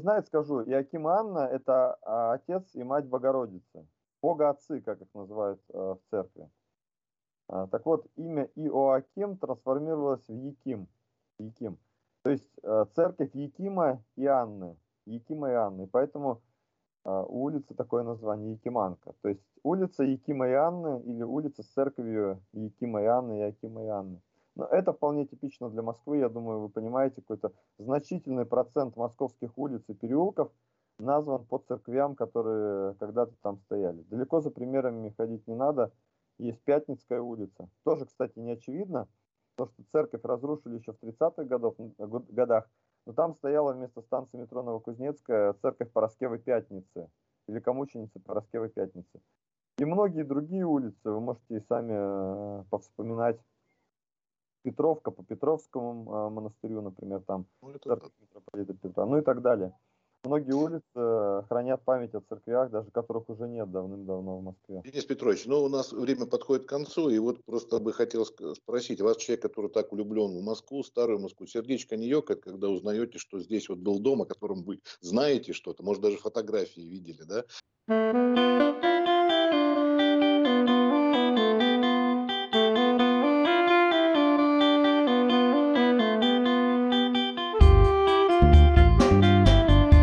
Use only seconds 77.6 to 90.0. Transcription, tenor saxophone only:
77.90 A3
78.13 B3
78.36 B3
78.60 D4
78.83 F4
79.07 F4
79.30 E4
79.53 D4
79.75 D4
80.47 B3
80.68 B3
80.91 D4
81.15 B3
81.37 A3
81.61 B3
82.54 A3
82.77 B3
82.99 B3
83.23 D4
83.47 F4
83.70 F4
83.92 E4
84.15 D4
84.38 D4
85.08 B3
85.31 B3
85.53 D4
85.77 B3
86.00 A3
86.23 B3
87.53 A4
87.60 G4
88.29 F4
88.76 F4
88.98 G4
89.22 F4
89.44 E4
89.68 D4

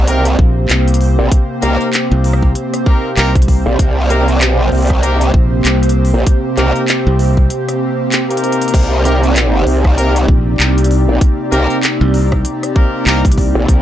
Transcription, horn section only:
0.08 A#3 C4 D#4 G4 A#4
1.62 A#3 C4 D#4 G4 A#4
2.86 A#3 C4 D#4 G4 A#4
3.17 A#3 C4 D#4 G4 A#4
4.10 A#3 C4 D#4 G4 A#4
5.03 A#3 C4 D#4 G4 A#4
6.58 A#3 C4 D#4 G4 A#4
8.30 A#3 C4 D#4 G4 A#4
9.05 A#3 C4 D#4 G4 A#4
9.97 A#3 C4 D#4 G4 A#4
11.52 A#3 C4 D#4 G4 A#4
12.76 A#3 C4 D#4 G4 A#4
13.07 A#3 C4 D#4 G4 A#4

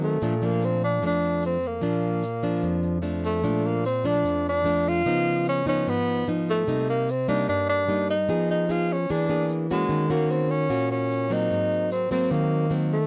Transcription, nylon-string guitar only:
Already playing: D#3 F#3 A#3 C4
0.22 A#2 F3 A3 D4
0.42 F3 A3 D4
1.02 F2 F3 A3 D4
1.81 A#2 F3 D4
2.43 F3 D4
2.63 F2
3.02 F3 A3 D4
3.43 A#2 F3 A3 D4
4.04 F3 A3 D4
4.24 F2
4.64 F3 A3 D4
5.06 C#3 F3 B3 D#4
5.66 F3 B3 D#4
5.87 G#2
6.28 F3 B3 D#4
6.67 C3 G3 A#3 D#4
7.28 G3 A#3 D#4
7.49 G2
7.88 G3 A#3 D#4
8.29 F3 B3 D#4 G#4
8.69 B3 D#4 G#4
9.10 E3 A#3 D4 G#4
9.29 A#3 D4 G#4
9.71 A#3 C#4 F#4
9.89 D#3
10.10 A#3 C#4 F#4
10.70 A#2 A#3 C#4 F#4
11.30 F#3 A#3 C4
11.51 G#2
12.11 F#3 A#3 C4
12.31 D#3
12.70 F#3 A#3 C4

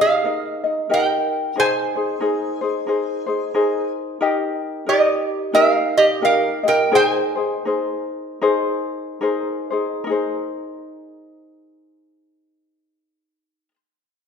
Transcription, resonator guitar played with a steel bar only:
0.01 G#4 F5
0.94 A#4 G5
1.60 C5 G#5
4.89 G4 D#5
5.55 A#4 F5
5.97 G4 D#5
6.25 A#4 F5
6.68 A#4 G5
6.95 C5 G5
7.07 G#5

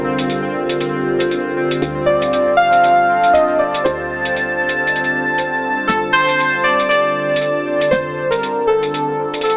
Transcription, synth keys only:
2.06 D5
2.57 F5
3.33 D#5
3.59 D5
3.84 C5
5.87 A4
6.13 C5
6.64 D5
6.89 D5
7.91 C5
8.31 A#4
8.67 A4
9.43 A4

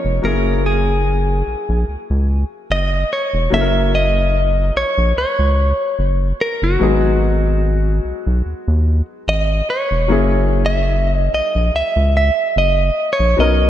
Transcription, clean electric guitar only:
Already playing: C#5
0.25 A#4
0.66 G#4
2.72 D#5
3.13 C#5
3.54 E5
3.95 D#5
4.77 C#5
5.18 C#5
6.41 A#4
6.64 F#4
9.29 D#5
9.70 C#5
10.66 E5
11.15 D#5
11.34 D#5
11.76 E5
12.17 E5
12.58 D#5
13.13 C#5
13.40 D#5

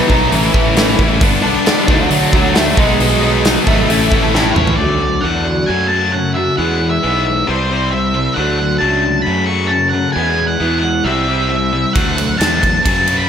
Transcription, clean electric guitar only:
4.77 D3 A3 D4 F#4
5.23 D3 A3 D4 F#4
5.68 F#3 A3 C#4 F#4
5.90 A3 C#4 F#4
6.13 F#3 A3 C#4 F#4
6.35 A3 C#4 F#4
6.57 E3 G#3 B3 E4
7.01 E3 G#3 B3 E4
7.47 C3 G3 C4 E4
7.69 G3 C4 E4
7.92 C3 G3 C4 E4
8.14 G3 C4 E4
8.36 D3 F#3 A3 D4
8.82 F#3 A3 D4
9.26 F#2 C#3 F#3 A3 C#4
9.49 F#3 A3 C#4
9.70 C#3 F#3 A3 C#4
9.92 F#3 A3 C#4
10.16 E3 G#3 B3 E4
10.61 E3 G#3 B3 E4
11.06 C3 G3 C4 E4
11.27 G3 C4 E4
11.50 C3 G3 C4 E4
11.73 G3 C4 E4

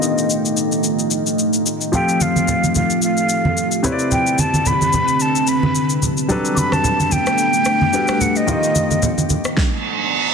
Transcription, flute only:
Already playing: D#5
1.95 G5
2.22 F5
2.76 F5
3.03 F5
4.12 G5
4.40 A5
4.67 B5
5.22 A5
5.49 B5
6.55 B5 D6
6.73 A5
7.12 G5
8.21 F#5
8.37 D#5

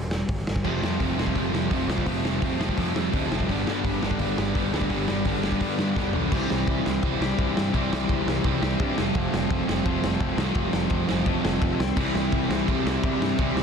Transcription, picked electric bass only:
Already playing: E1
0.29 G1
0.48 G1
0.65 F1
0.82 F2
1.00 F1
1.18 F1
1.35 F1
1.52 F1
1.71 F1
1.87 C2
2.06 F1
2.23 F1
2.42 F1
2.78 F2
3.13 D2
3.31 F1
3.49 G1
3.67 G2
3.84 G1
4.02 G1
4.20 G1
4.38 G1
4.55 G1
4.73 D2
4.91 G1
5.10 G1
5.25 G1
5.61 G2
5.96 F1
6.15 B1
6.32 C2
6.51 C2
6.67 C2
6.87 C2
7.03 C2
7.21 C2
7.39 C2
7.58 G2
7.74 C2
7.92 C2
8.09 C2
8.26 C2
8.45 C2
8.62 C2
8.80 G2
8.98 F1
9.15 F1
9.34 F1
9.50 F1
9.69 F1
9.85 F1
10.03 F1
10.20 F1
10.37 C2
10.55 F1
10.74 F1
10.91 F1
11.11 F1
11.26 F1
11.45 F1
11.62 F1
11.79 C2
11.96 C2
12.15 C2
12.32 C2
12.50 C2
12.68 C2
12.85 C2
13.03 C2
13.21 G2
13.39 C2
13.55 C2

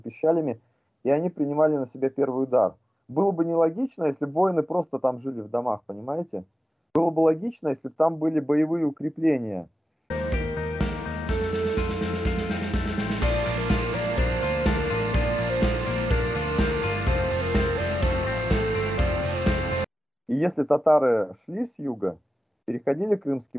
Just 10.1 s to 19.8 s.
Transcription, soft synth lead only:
10.10 C5
10.34 A#4
11.29 A4
11.53 A4
13.22 D5
13.58 A#4
13.94 D5
14.17 C5
14.66 A#4
15.13 D5
15.50 C5
15.85 C5
16.10 A#4
16.58 A#4
17.07 C5
17.41 A#4
17.77 D5
18.01 C5
18.50 A4
18.98 D5
19.33 C5
19.69 C5

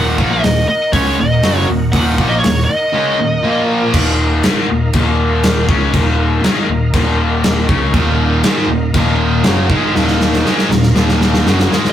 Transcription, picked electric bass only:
Already playing: D#1
0.19 A#1
0.44 D#1
0.68 muted picked electric bass stroke
0.93 C#2
1.18 D#1
1.43 F#1
1.68 D#1
1.93 D#1
2.19 A#1
2.44 D#1
2.69 muted picked electric bass stroke
3.93 D#1
4.44 G#1
4.70 D#1
4.94 D#1
5.68 C#2
5.94 D#1
6.42 G#1
6.67 D#1
6.94 D#1
7.69 C#2
7.94 D#1
8.44 G#1
8.68 D#1
8.94 D#1
9.44 F#1
9.69 G#1
9.94 D#1
10.45 G#1
10.70 D#1
10.94 D#1
11.46 F#1
11.71 G#1

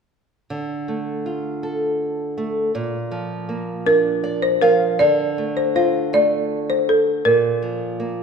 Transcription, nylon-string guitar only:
0.50 D3
0.88 A3
1.26 F4
1.63 A4
2.38 A3
2.75 A#2
3.12 F3
3.49 A#3
3.86 D4
4.24 D5
4.62 F3 F5
5.00 D3
5.38 A3
5.76 F4
6.13 A3
7.25 A#2
7.62 F3
8.00 A#3

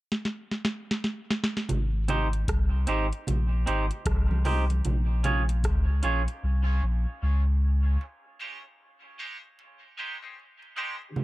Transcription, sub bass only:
1.70 G#1
2.48 C2
2.88 G#1
3.28 A#1
3.68 G#1
4.06 C2
4.86 A#1
5.64 C#2
6.04 A#1
6.43 C2
6.83 A#1
7.23 C#2

